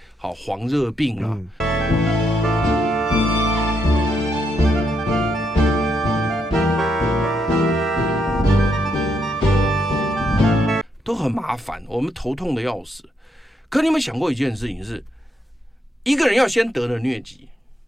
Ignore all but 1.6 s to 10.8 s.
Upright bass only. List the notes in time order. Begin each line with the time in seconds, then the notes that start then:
Already playing: E1
1.90 A1
2.62 D2
3.11 A1
3.84 D2
4.58 D2
5.07 A1
5.56 D2
6.04 A1
6.51 E2
7.00 A#1
7.48 E2
7.96 A#1
8.27 E1
8.34 F1
8.39 F#1
8.44 G1
8.93 D2
9.42 G1
9.90 D2
10.20 F#1
10.26 G1
10.32 G#1
10.37 A1